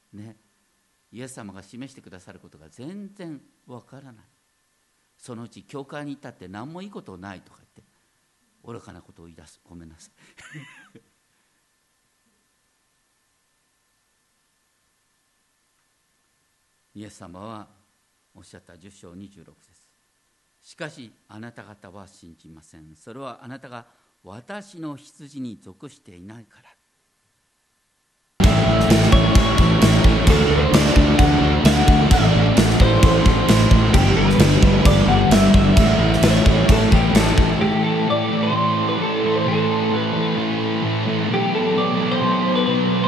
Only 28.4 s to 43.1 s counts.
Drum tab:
CC |x---x---x---x---|x---x---x---x---|x---x---x---x---|x---x---x---x---|
SD |---ooo------o---|----oo------o---|----oo------o---|---oo-------o---|
BD |o-----o-o-o---o-|o-----o-o-----o-|o-----o-o-o---o-|o-----o-o-----o-|

CC |x---x---x---x---|----------------|----------------|----------------|
SD |---oo-------o---|----------------|----------------|----------------|
BD |o-----o-o-o---o-|----------------|----------------|----------------|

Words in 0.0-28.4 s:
ね？イエス様が示してくださることが全然わからない。そのうち教会に行ったって何もいいことないとか言って愚かなことを言い出す。ごめんなさい。イエス様は おっしゃった10章26節。しかしあなた方は信じません。それはあなたが私の羊に属していないから。